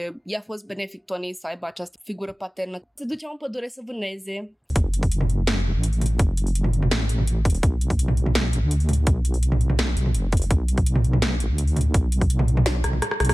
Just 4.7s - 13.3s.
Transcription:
<<
  \new Staff \with { instrumentName = "Wobble bass" } { \clef bass \time 4/4 \key b \dorian \tempo 4 = 167 fis,,2~ fis,,8 e,,16 a,,4~ a,,16 | fis,,2 a,,4. e,,8 | b,,2~ b,,8 a,,16 d,4~ d,16 | b,,2~ b,,8 b,,8 fis,,4 |
b,,2~ b,,8 a,,16 d,4~ d,16 | b,,2~ b,,8 b,,8 r8 b,,8 | }
  \new DrumStaff \with { instrumentName = "Drums" } \drummode { \time 4/4 <hh bd>8 hh16 <hho bd>16 hh16 toml16 hh8 <hh sn>4 hh16 hho16 <hh toml>32 hh16. | <hh bd>8 hh16 hho16 hh16 toml16 hh16 toml16 <hh sn>8 hh16 toml16 hh8 <hh bd>32 hh32 hho16 | <hh bd>8 hh16 <hho bd>16 hh16 toml16 hh16 toml16 <hh sn>8 hh8 hh16 hho16 <hh toml>32 hh16. | <hh bd>8 hh16 hho16 hh16 toml16 hh16 toml16 <hh sn>8 hh16 toml16 hh8 <hh bd>32 hh32 hho16 |
<hh bd>8 hh16 <hho bd>16 hh16 toml16 hh16 toml16 <hh sn>8 hh8 hh16 hho16 <hh toml>32 hh16. | <hh bd>8 hh16 <hho bd>16 hh16 toml16 hh16 toml16 <hh sn>8 <hh ss>16 toml16 <hh ss>16 ss16 <hh ss>32 hh32 <hho ss>16 | }
>>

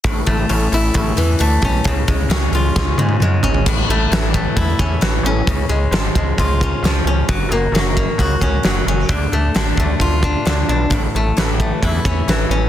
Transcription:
<<
  \new Staff \with { instrumentName = "Steel-string acoustic guitar" } { \time 4/4 \key a \major \tempo 4 = 132 a,8 a8 cis'8 e'8 cis'8 e8 a8 cis'8 | cis8 gis8 cis'8 eis'8 cis'8 cis8 gis8 cis'8 | a,8 a8 e8 a8 e'8 cis'8 e8 cis'8 | cis8 gis8 eis8 gis8 eis'8 cis'8 eis8 cis'8 |
fis8 ais8 fis8 ais8 fis'8 cis'8 fis8 cis'8 | d8 a8 d8 a8 f'8 d'8 d8 d'8 | a,8 a8 e8 a8 e'8 cis'8 e8 cis'8 | }
  \new Staff \with { instrumentName = "Analog synth bass" } { \clef bass \time 4/4 \key a \major a,,8 a,,8 a,,8 a,,8 a,,8 e,8 d,8 b,,8 | cis,8 cis,8 cis,8 cis,8 cis,8 gis,8 fis,8 gis,,8 | a,,8 a,,8 a,,4 e,8 e,8 a,,8 a,,8 | cis,8 cis,8 gis,,8 cis,8 cis,4 cis,8 cis,8 |
fis,,8 fis,,8 fis,,4 cis,8 cis,8 fis,,8 fis,,8 | d,8 d,8 a,,8 d,8 d,4 d,8 b,,8 | a,,8 a,,8 a,,4 e,8 e,8 a,,8 a,,8 | }
  \new DrumStaff \with { instrumentName = "Drums" } \drummode { \time 4/4 <hho bd>8 <hho bd>8 hho8 hho8 <hho bd>8 hho8 hho8 <hho bd>8 | <hho bd>8 <hho bd>8 <hho sn>8 hho8 <bd sn>8 tommh16 tommh16 toml8 tomfh16 tomfh16 | <cymc bd>4 <hho sn>8 bd8 <hho bd>8 bd8 <hho sn>4 | <hho bd>4 <hho sn>8 bd8 <hho bd>8 bd8 <hho sn>4 |
<hho bd>4 <hho sn>8 bd8 <hho bd>8 bd8 <hho sn>4 | <hho bd>4 <hho sn>8 bd8 <hho bd>8 bd8 <hho sn>4 | <hho bd>4 <hho sn>8 bd8 <hho bd>8 bd8 <hho sn>4 | }
>>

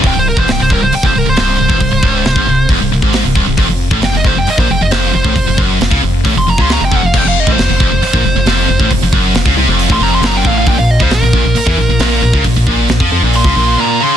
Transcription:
<<
  \new Staff \with { instrumentName = "Lead electric guitar" } { \time 4/4 \tempo 4 = 135 g''16 c''16 bes'16 c''16 g''16 c''16 bes'16 c''16 g''16 c''16 bes'16 c''16 c''4~ | c''2 r2 | r4 g''16 ees''16 c''16 g''16 ees''16 c''16 g''16 ees''16 c''8 c''8~ | c''8 r4. r16 c'''16 bes''16 c'''16 bes''16 g''16 fis''16 f''16 |
g''16 f''16 ees''16 c''16 c''2. | r2 r16 c'''16 bes''16 c'''16 bes''16 g''16 f''16 f''16 | g''16 f''16 ees''16 c''16 bes'2. | r2 c'''4 bes''8 c'''8 | }
  \new Staff \with { instrumentName = "Distorted electric guitar" } { \clef bass \time 4/4 c,16 c,8 e,16 c,16 c,16 c,16 c,16 r16 f,16 c,16 c,16 c,8 c,16 e,16 | c,16 c,16 des,8 c,16 aes,16 c,8 e,16 c,16 c,16 aes,8 c,16 c,16 c,16 | f,16 f,8 a,16 f,16 f,16 f,16 f,16 r16 bes,16 f,16 f,16 f,8 f,16 a,16 | f,16 f,16 fis,8 f,16 des16 f,8 a,16 f,16 f,16 des8 f,16 f,16 f,16 |
f,16 f,8 a,16 f,16 f,16 f,16 f,16 r16 bes,16 f,16 f,16 f,8 f,16 a,16 | f,16 f,16 fis,8 f,16 des16 c16 f,8 a,16 f,8 fis,8 a,8 | bes,16 bes,8 des16 bes,16 bes,16 bes,16 bes,16 r16 e16 bes,16 bes,16 bes,8 bes,16 des16 | bes,16 bes,16 bes,8 bes,16 f16 f16 bes,8 des16 bes,8 bes,8 des8 | }
  \new Staff \with { instrumentName = "Distorted electric guitar" } { \clef bass \time 4/4 c,16 c,8 e,16 c,16 c,16 c,16 c,16 r16 f,16 c,16 c,16 c,8 c,16 e,16 | c,16 c,16 des,8 c,16 aes,16 c,8 e,16 c,16 c,16 aes,8 c,16 c,16 c,16 | f,16 f,8 a,16 f,16 f,16 f,16 f,16 r16 bes,16 f,16 f,16 f,8 f,16 a,16 | f,16 f,16 fis,8 f,16 des16 f,8 a,16 f,16 f,16 des8 f,16 f,16 f,16 |
f,16 f,8 a,16 f,16 f,16 f,16 f,16 r16 bes,16 f,16 f,16 f,8 f,16 a,16 | f,16 f,16 fis,8 f,16 des16 c16 f,8 a,16 f,8 fis,8 a,8 | bes,16 bes,8 des16 bes,16 bes,16 bes,16 bes,16 r16 e16 bes,16 bes,16 bes,8 bes,16 des16 | bes,16 bes,16 bes,8 bes,16 f16 f16 bes,8 des16 bes,8 bes,8 des8 | }
  \new Staff \with { instrumentName = "FM bass" } { \clef bass \time 4/4 c,,16 c,,8 e,,16 c,,16 c,,16 c,,16 c,,16 c,,16 f,,16 c,,16 c,,16 c,,8 c,,16 e,,16 | c,,16 c,,16 des,,8 c,,16 aes,,16 c,,8 e,,16 c,,16 c,,16 aes,,8 c,,16 c,,16 c,,16 | f,,16 f,,8 a,,16 f,,16 f,,16 f,,16 f,,16 f,,16 bes,,16 f,,16 f,,16 f,,8 f,,16 a,,16 | f,,16 f,,16 fis,,8 f,,16 des,16 f,,8 a,,16 f,,16 f,,16 des,8 f,,16 f,,16 f,,16 |
f,,16 f,,8 a,,16 f,,16 f,,16 f,,16 f,,16 f,,16 bes,,16 f,,16 f,,16 f,,8 f,,16 a,,16 | f,,16 f,,16 fis,,8 f,,16 des,16 c,16 f,,8 a,,16 f,,8 fis,,8 a,,8 | bes,,16 bes,,8 des,16 bes,,16 bes,,16 bes,,16 bes,,16 bes,,16 e,16 bes,,16 bes,,16 bes,,8 bes,,16 des,16 | bes,,16 bes,,16 bes,,8 bes,,16 f,16 f,16 bes,,8 des,16 bes,,8 r4 | }
  \new DrumStaff \with { instrumentName = "Drums" } \drummode { \time 4/4 <hho bd>8. bd16 <hho sn>8 bd8 hho16 bd8. <hho sn>8. bd16 | <hho bd>8 bd8 <hho sn>16 bd8. <hho bd>8. bd16 <hho sn>8 bd8 | <hho bd>8. bd16 <hho sn>8 bd8 hho16 bd8. <hho sn>8. bd16 | <hho bd>8 bd8 <hho sn>16 bd8. <hho bd>8. bd16 <hho sn>8 bd8 |
<cymc bd>8. bd16 <hho sn>8 bd8 hho16 bd8. <hho sn>8. bd16 | <hho bd>8 bd8 <hho sn>16 bd8. hho16 bd8. <hho sn>8 bd8 | <hho bd>8. bd16 <hho sn>8 bd8 hho16 bd8. <hho sn>8. bd16 | <hho bd>8 bd8 <hho sn>16 bd8. hho16 bd8. r4 | }
>>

